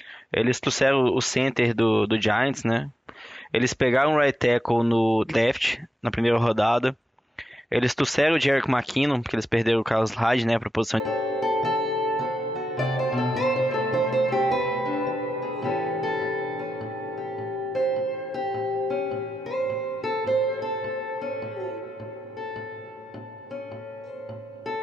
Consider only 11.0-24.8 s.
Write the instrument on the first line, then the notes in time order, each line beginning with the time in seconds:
steel-string acoustic guitar
11.05 A2 G4 A4 C#5
11.42 A4
11.63 E3 A4
12.19 D3 F#4 A4 C5
12.55 F#4
12.77 C3 D5
12.99 C5
13.12 B2
13.18 A4
13.35 A2 C5
13.56 C5
13.71 A3 A4
13.93 E3 C5
14.12 C5
14.28 A3 G4
14.50 E2 B4
14.85 D4
15.07 E3
15.42 G#4
15.62 A2 E3 C#4 G4 A4
16.03 A4
16.21 A2
16.59 C#4
16.81 A2
17.17 G4
17.38 A2
17.75 G4 C5
17.96 A2
18.34 G4
18.54 A2
18.90 C#4
19.11 A2
19.46 C5
19.70 A2
20.04 A4
20.26 A2 C5
20.62 A4
20.84 A2
21.21 C#4
21.42 A2
22.00 A2
22.37 A4
22.56 A2
23.14 A2
23.51 C#4
23.71 A2
24.07 C5
24.29 A2
24.66 A4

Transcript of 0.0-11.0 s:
Eles trouxeram o center do, do Giants, né? Eles pegaram o right tackle no draft, na primeira rodada. Eles trouxeram o Jerick McKinnon, porque eles perderam o Carlos Hyde, né, para a posição